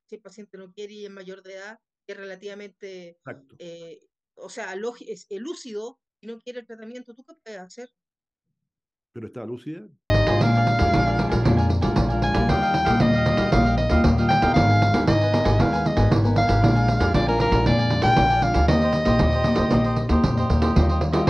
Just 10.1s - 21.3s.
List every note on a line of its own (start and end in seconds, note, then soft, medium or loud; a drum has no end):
10.10 10.24 G#1 medium
10.10 10.40 D#3 medium
10.10 10.26 C4 medium
10.10 10.26 D#4 medium
10.10 10.27 G4 medium
10.10 10.29 C5 medium
10.10 10.28 D#5 medium
10.10 10.44 D#5 medium
10.10 10.27 G#5 medium
10.14 pandeiro medium
10.27 10.42 G#1 medium
10.27 10.77 G#3 medium
10.27 10.77 D4 medium
10.27 10.77 F4 medium
10.27 10.42 C5 medium
10.27 10.41 D#5 medium
10.27 10.41 G#5 medium
10.27 pandeiro medium
10.41 10.75 A#1 medium
10.41 10.92 A#2 medium
10.41 10.54 D4 soft
10.41 10.55 A#4 soft
10.41 10.55 D5 soft
10.41 11.46 F5 medium
10.41 10.55 G#5 soft
10.41 pandeiro medium
10.55 10.67 A#4 soft
10.55 10.68 D5 medium
10.55 10.67 G#5 medium
10.55 pandeiro soft
10.67 muted cavaquinho stroke soft
10.67 pandeiro soft
10.79 10.92 F2 medium
10.79 11.16 G#3 medium
10.79 11.16 D4 medium
10.79 11.16 F4 medium
10.79 10.93 A#4 soft
10.79 10.93 D5 medium
10.79 10.92 G#5 medium
10.79 pandeiro medium
10.93 11.27 A#1 medium
10.93 11.44 F3 soft
10.93 11.06 D4 soft
10.93 11.06 A#4 soft
10.93 11.06 D5 soft
10.93 11.05 G#5 soft
10.93 pandeiro medium
11.06 11.17 A#4 medium
11.06 11.18 D5 medium
11.06 11.18 G#5 medium
11.06 pandeiro soft
11.18 11.35 G#3 soft
11.18 11.31 D4 soft
11.18 11.35 D4 soft
11.18 11.36 F4 medium
11.18 11.30 A#4 soft
11.18 11.28 D5 soft
11.18 11.28 G#5 soft
11.18 pandeiro medium
11.29 11.47 A#1 medium
11.29 11.43 A#4 soft
11.29 11.43 D5 medium
11.29 11.43 G#5 medium
11.29 pandeiro medium
11.43 11.79 F2 medium
11.43 11.95 A#2 soft
11.43 11.70 G#3 medium
11.43 11.57 D4 soft
11.43 11.70 D4 soft
11.43 11.71 F4 medium
11.43 11.57 A#4 soft
11.43 11.57 D5 soft
11.43 11.56 G#5 medium
11.43 pandeiro medium
11.57 11.68 A#4 medium
11.57 11.68 D5 medium
11.57 11.68 G#5 medium
11.57 pandeiro soft
11.69 muted cavaquinho stroke soft
11.69 pandeiro soft
11.81 11.95 A#1 medium
11.81 12.06 G#3 medium
11.81 12.06 D4 medium
11.81 12.07 F4 medium
11.81 12.09 A#4 soft
11.81 12.08 D5 medium
11.81 12.07 G#5 medium
11.81 pandeiro medium
11.96 12.30 A#1 medium
11.96 12.47 F3 soft
11.96 pandeiro medium
12.09 12.33 G#3 medium
12.09 12.33 D4 medium
12.09 12.34 A#4 medium
12.09 12.33 D5 medium
12.09 12.32 G#5 medium
12.09 pandeiro soft
12.13 12.34 F4 medium
12.22 12.50 G#5 medium
12.22 pandeiro medium
12.33 12.51 A#1 medium
12.33 12.84 G3 medium
12.33 12.84 A#3 medium
12.33 12.48 A#4 soft
12.33 12.47 D5 medium
12.33 12.47 G#5 medium
12.33 pandeiro medium
12.37 12.84 F4 medium
12.48 12.82 D#2 medium
12.48 12.99 D#3 soft
12.48 12.61 F4 soft
12.48 12.61 G4 soft
12.48 12.61 D#5 soft
12.48 12.61 F5 soft
12.48 13.02 G5 medium
12.48 pandeiro medium
12.62 12.73 G4 soft
12.62 12.73 D#5 medium
12.62 12.73 F5 medium
12.62 pandeiro soft
12.73 muted cavaquinho stroke soft
12.73 pandeiro medium
12.84 12.98 A#1 medium
12.84 13.23 G3 medium
12.84 12.99 G4 soft
12.84 12.99 D#5 medium
12.84 12.98 F5 medium
12.84 pandeiro medium
12.89 13.23 A#3 medium
12.89 13.23 F4 medium
13.00 13.34 D#2 medium
13.00 13.51 A#2 medium
13.00 13.13 F4 soft
13.00 13.13 G4 soft
13.00 13.52 D#5 medium
13.00 13.13 D#5 soft
13.00 13.13 F5 soft
13.00 pandeiro medium
13.13 13.25 G4 soft
13.13 13.26 D#5 medium
13.13 13.26 F5 medium
13.13 pandeiro soft
13.25 13.49 G3 medium
13.25 13.49 A#3 soft
13.25 13.38 F4 soft
13.25 13.49 F4 medium
13.25 13.39 G4 soft
13.25 13.38 D#5 soft
13.25 13.37 F5 soft
13.25 pandeiro medium
13.37 13.55 D#2 medium
13.37 13.51 G4 soft
13.37 13.51 D#5 soft
13.37 13.51 F5 medium
13.37 pandeiro medium
13.51 13.86 A#1 medium
13.51 14.02 D#3 medium
13.51 13.77 G3 medium
13.51 13.77 A#3 medium
13.51 13.64 F4 soft
13.51 13.78 F4 medium
13.51 13.64 G4 soft
13.51 13.64 D#5 medium
13.51 13.77 F5 medium
13.51 13.64 F5 soft
13.51 pandeiro medium
13.65 13.78 G4 soft
13.65 13.78 D#5 medium
13.65 13.77 F5 medium
13.65 pandeiro soft
13.77 14.02 D#5 medium
13.77 muted cavaquinho stroke soft
13.77 pandeiro soft
13.90 14.02 D#2 medium
13.90 14.13 G3 soft
13.90 14.13 A#3 medium
13.90 14.13 F4 medium
13.90 14.17 G4 medium
13.90 14.17 D#5 medium
13.90 14.16 F5 medium
13.90 pandeiro medium
14.04 14.37 D#2 medium
14.04 14.54 A#2 medium
14.04 pandeiro medium
14.18 14.39 G3 medium
14.18 14.40 A#3 medium
14.18 14.40 F4 medium
14.18 14.43 G4 medium
14.18 14.42 D#5 medium
14.18 14.41 F5 medium
14.18 pandeiro soft
14.29 14.54 G5 medium
14.29 pandeiro medium
14.42 14.58 D#2 medium
14.42 14.90 B3 medium
14.42 14.90 D#4 soft
14.42 14.55 G4 medium
14.42 14.90 A#4 medium
14.42 14.55 D#5 medium
14.42 14.55 F5 medium
14.42 pandeiro medium
14.54 14.89 G#1 medium
14.54 15.05 G#3 medium
14.54 14.68 A#4 soft
14.54 14.69 B4 soft
14.54 15.03 F5 loud
14.54 pandeiro medium
14.58 14.69 G#5 soft
14.70 14.81 B4 soft
14.70 14.81 G#5 medium
14.70 pandeiro soft
14.82 muted cavaquinho stroke soft
14.82 pandeiro medium
14.93 15.05 D#2 medium
14.93 15.29 B3 medium
14.93 15.29 D#4 medium
14.93 15.29 A#4 medium
14.93 15.07 B4 soft
14.93 15.06 G#5 medium
14.93 pandeiro medium
15.08 15.41 G#1 medium
15.08 15.57 D#3 medium
15.08 15.20 A#4 soft
15.08 15.20 B4 soft
15.08 15.63 D#5 medium
15.08 15.20 G#5 soft
15.08 pandeiro medium
15.21 15.32 B4 soft
15.21 15.33 G#5 medium
15.21 pandeiro soft
15.32 15.48 B3 soft
15.32 15.48 D#4 medium
15.32 15.45 A#4 soft
15.32 15.49 A#4 medium
15.32 15.45 B4 soft
15.32 15.43 G#5 soft
15.32 pandeiro medium
15.44 15.61 G#1 medium
15.44 15.58 B4 soft
15.44 15.57 G#5 medium
15.44 pandeiro medium
15.59 15.92 D#2 medium
15.59 16.09 G#3 soft
15.59 15.84 B3 medium
15.59 15.84 D#4 medium
15.59 15.71 A#4 soft
15.59 15.84 A#4 medium
15.59 15.72 B4 soft
15.59 15.89 F5 medium
15.59 15.72 G#5 soft
15.59 pandeiro medium
15.73 15.85 B4 medium
15.73 15.84 G#5 medium
15.73 pandeiro soft
15.85 16.12 D#5 medium
15.85 muted cavaquinho stroke soft
15.85 pandeiro soft
15.96 16.09 G#1 medium
15.96 16.19 B3 medium
15.96 16.19 D#4 medium
15.96 16.20 A#4 medium
15.96 16.23 B4 medium
15.96 16.22 G#5 medium
15.96 pandeiro medium
16.11 16.45 G#1 medium
16.11 16.60 D#3 medium
16.11 pandeiro medium
16.24 16.59 B3 medium
16.24 16.59 D#4 medium
16.24 16.59 A#4 medium
16.24 16.48 B4 medium
16.24 16.46 G#5 medium
16.24 pandeiro soft
16.36 17.11 F5 medium
16.36 pandeiro medium
16.47 16.64 G#1 medium
16.47 16.61 B4 medium
16.47 16.60 G#5 medium
16.47 pandeiro medium
16.61 16.96 A#1 medium
16.61 17.12 A#2 medium
16.61 17.10 G#3 medium
16.61 16.74 D4 soft
16.61 17.10 D4 medium
16.61 17.11 F4 medium
16.61 16.74 A#4 soft
16.61 16.74 D5 soft
16.61 16.74 G#5 soft
16.61 pandeiro medium
16.75 16.88 A#4 soft
16.75 16.87 D5 medium
16.75 16.87 G#5 medium
16.75 pandeiro soft
16.88 muted cavaquinho stroke soft
16.88 pandeiro medium
17.00 17.12 F2 medium
17.00 17.13 A#4 medium
17.00 17.13 D5 medium
17.00 17.13 G#5 medium
17.00 pandeiro medium
17.14 17.47 A#1 medium
17.14 17.63 F3 medium
17.14 17.23 G#3 medium
17.14 17.26 D4 soft
17.14 17.23 D4 medium
17.14 17.24 F4 medium
17.14 17.26 A#4 medium
17.14 17.27 D5 soft
17.14 17.27 D5 medium
17.14 17.26 G#5 medium
17.14 pandeiro medium
17.27 17.36 G#3 medium
17.27 17.37 D4 medium
17.27 17.37 F4 medium
17.27 17.38 A#4 medium
17.27 17.40 A#4 medium
17.27 17.38 D5 medium
17.27 17.39 G#5 medium
17.27 pandeiro soft
17.38 17.49 G#3 soft
17.38 17.51 D4 soft
17.38 17.49 D4 medium
17.38 17.49 F4 medium
17.38 17.51 A#4 soft
17.38 17.65 A#4 medium
17.38 17.51 D5 soft
17.38 17.50 G#5 medium
17.38 pandeiro medium
17.51 17.68 A#1 medium
17.51 17.87 G#3 medium
17.51 17.87 D4 medium
17.51 17.87 F4 medium
17.51 17.65 A#4 soft
17.51 17.64 D5 medium
17.51 17.64 G#5 medium
17.51 pandeiro medium
17.66 17.99 F2 medium
17.66 18.15 A#2 medium
17.66 17.78 D4 soft
17.66 17.78 A#4 medium
17.66 17.78 D5 medium
17.66 18.03 D5 medium
17.66 17.77 G#5 medium
17.66 pandeiro medium
17.79 17.91 A#4 medium
17.79 17.91 D5 medium
17.79 17.91 G#5 medium
17.79 pandeiro soft
17.90 18.24 G#3 soft
17.90 18.25 D4 medium
17.90 18.25 F4 soft
17.90 muted cavaquinho stroke soft
17.90 pandeiro medium
18.02 18.15 A#1 medium
18.02 18.30 A#4 medium
18.02 18.29 D5 medium
18.02 18.45 G5 loud
18.02 18.29 G#5 medium
18.02 pandeiro medium
18.17 18.51 A#1 medium
18.17 18.67 F3 medium
18.17 pandeiro medium
18.30 18.55 A#4 soft
18.30 18.55 D5 medium
18.30 18.54 G#5 medium
18.30 pandeiro soft
18.42 18.58 G#3 soft
18.42 18.58 D4 soft
18.42 18.59 F4 medium
18.42 18.68 F5 medium
18.42 pandeiro medium
18.54 18.69 D2 medium
18.54 18.68 A#4 medium
18.54 18.68 D5 medium
18.54 18.67 G#5 medium
18.54 pandeiro medium
18.68 19.02 D#2 medium
18.68 19.18 D#3 medium
18.68 19.04 A#3 soft
18.68 19.04 C4 medium
18.68 18.81 D#4 soft
18.68 19.04 G4 medium
18.68 18.82 G4 soft
18.68 18.82 C5 soft
18.68 20.20 D#5 medium
18.68 18.81 D#5 soft
18.68 pandeiro medium
18.81 18.94 G4 soft
18.81 18.95 C5 medium
18.81 18.94 D#5 medium
18.81 pandeiro soft
18.93 muted cavaquinho stroke soft
18.93 pandeiro medium
19.05 19.18 A#1 medium
19.05 19.42 A#3 medium
19.05 19.42 C4 medium
19.05 19.42 G4 medium
19.05 19.20 G4 medium
19.05 19.19 C5 medium
19.05 19.19 D#5 medium
19.05 pandeiro medium
19.19 19.54 D#2 medium
19.19 19.70 A#2 medium
19.19 19.33 D#4 soft
19.19 19.33 G4 soft
19.19 19.33 C5 soft
19.19 19.32 D#5 soft
19.19 pandeiro medium
19.32 19.46 G4 medium
19.32 19.46 C5 medium
19.32 19.46 D#5 medium
19.32 pandeiro soft
19.44 19.62 A#3 soft
19.44 19.62 C4 medium
19.44 19.58 D#4 soft
19.44 19.58 G4 soft
19.44 19.62 G4 medium
19.44 19.57 C5 soft
19.44 pandeiro medium
19.49 19.56 D#5 medium
19.56 19.73 D#2 medium
19.56 19.71 G4 soft
19.56 19.71 C5 medium
19.56 19.70 D#5 medium
19.56 pandeiro medium
19.71 20.05 A#1 medium
19.71 20.21 D#3 soft
19.71 20.07 A#3 soft
19.71 20.07 C4 medium
19.71 19.84 D#4 soft
19.71 20.07 G4 medium
19.71 19.85 G4 soft
19.71 19.84 C5 soft
19.71 19.83 D#5 medium
19.71 pandeiro medium
19.85 19.97 G4 soft
19.85 19.97 C5 medium
19.85 19.97 D#5 medium
19.85 pandeiro soft
19.96 muted cavaquinho stroke soft
19.96 pandeiro soft
20.09 20.21 D#2 medium
20.09 20.32 A#3 medium
20.09 20.32 C4 medium
20.09 20.33 G4 medium
20.09 20.37 G4 medium
20.09 20.36 C5 medium
20.09 20.36 D#5 medium
20.09 pandeiro medium
20.24 20.47 F2 medium
20.24 20.73 A#2 medium
20.24 pandeiro medium
20.37 20.72 A#3 medium
20.37 20.72 C4 medium
20.37 20.72 G4 medium
20.37 20.63 G4 medium
20.37 20.62 C5 medium
20.37 20.61 D#5 medium
20.37 pandeiro soft
20.50 20.73 D#2 medium
20.50 pandeiro medium
20.62 20.75 G4 soft
20.62 20.75 C5 medium
20.62 20.74 D#5 medium
20.62 pandeiro medium
20.75 21.20 D#2 medium
20.75 21.25 D#3 soft
20.75 21.10 G3 medium
20.75 21.10 C4 medium
20.75 20.88 D#4 soft
20.75 21.11 F4 medium
20.75 20.88 G4 soft
20.75 20.88 C5 soft
20.75 20.88 D#5 soft
20.75 pandeiro medium
20.89 21.01 G4 medium
20.89 21.01 C5 medium
20.89 21.01 D#5 medium
20.89 pandeiro soft
21.01 muted cavaquinho stroke soft
21.01 pandeiro medium
21.12 21.29 G3 medium
21.12 21.29 C4 medium
21.12 21.29 F4 medium
21.12 21.26 G4 medium
21.12 21.26 C5 medium
21.12 21.25 D#5 medium
21.12 pandeiro medium